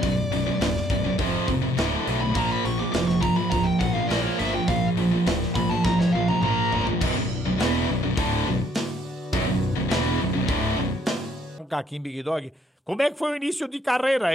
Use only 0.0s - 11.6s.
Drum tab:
CC |----------------|----------------|----------------|x---------------|
HH |o-o-o-o-o-o-o-o-|o-o-o-o-o-o-o-o-|o-o-o-o---------|----o---o---o---|
SD |----oo------o---|----oo------o---|----oo--oo------|----o-------o---|
T1 |----------------|----------------|-----------o----|----------------|
T2 |----------------|----------------|------------o---|----------------|
FT |----------------|----------------|--------------oo|----------------|
BD |o-----o-o-o-----|o-----o-o-o-----|o-----o-o-------|o-------o-------|

CC |----------------|
HH |o---o---o---o---|
SD |----o-------o---|
T1 |----------------|
T2 |----------------|
FT |----------------|
BD |o-------o-------|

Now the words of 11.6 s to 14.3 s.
com o Caquinho Big Dog. Como é que foi o início de carreira?